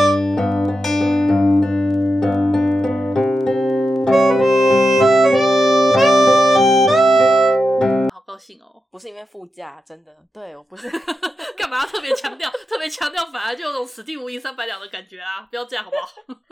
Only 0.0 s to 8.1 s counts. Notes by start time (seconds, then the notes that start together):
Already playing: G2 D4 D5
0.37 G2 B3
0.68 B3
0.84 D4
1.01 B3
1.29 G2
1.62 D4
2.22 G2 B3
2.54 D4
2.84 B3
3.16 C3
3.46 C4
4.07 C3 G3
4.12 C#5
4.31 B4
4.39 C4 C5
4.70 G3
5.00 C3 E5
5.26 C#5
5.32 C4 D5
5.94 C3 G3 D5
6.27 C4
6.56 G3 G5
6.88 C3 E5
7.19 C4
7.81 C3 G3